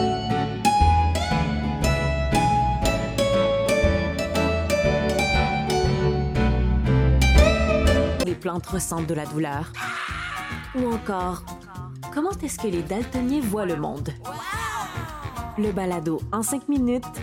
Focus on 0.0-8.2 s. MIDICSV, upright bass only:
0, 0, Header, 1, 2, 480
1, 0, Start_track
1, 0, Tempo, 502934
1, 772, Time_signature, 4, 2, 24, 8
1, 7859, End_track
2, 0, Start_track
2, 0, Title_t, "Upright bass"
2, 0, Program_c, 0, 32
2, 0, Note_on_c, 0, 33, 78
2, 577, Note_off_c, 0, 33, 0
2, 766, Note_on_c, 0, 40, 77
2, 1153, Note_off_c, 0, 40, 0
2, 1251, Note_on_c, 0, 38, 75
2, 1661, Note_off_c, 0, 38, 0
2, 1732, Note_on_c, 0, 37, 76
2, 2141, Note_off_c, 0, 37, 0
2, 2212, Note_on_c, 0, 35, 79
2, 2621, Note_off_c, 0, 35, 0
2, 2692, Note_on_c, 0, 33, 87
2, 3462, Note_off_c, 0, 33, 0
2, 3650, Note_on_c, 0, 40, 76
2, 4420, Note_off_c, 0, 40, 0
2, 4615, Note_on_c, 0, 38, 85
2, 4999, Note_off_c, 0, 38, 0
2, 5091, Note_on_c, 0, 38, 77
2, 5500, Note_off_c, 0, 38, 0
2, 5568, Note_on_c, 0, 37, 76
2, 5978, Note_off_c, 0, 37, 0
2, 6053, Note_on_c, 0, 35, 74
2, 6461, Note_off_c, 0, 35, 0
2, 6528, Note_on_c, 0, 36, 82
2, 6995, Note_off_c, 0, 36, 0
2, 7013, Note_on_c, 0, 38, 83
2, 7475, Note_off_c, 0, 38, 0
2, 7480, Note_on_c, 0, 40, 84
2, 7859, Note_off_c, 0, 40, 0
2, 7859, End_track
0, 0, End_of_file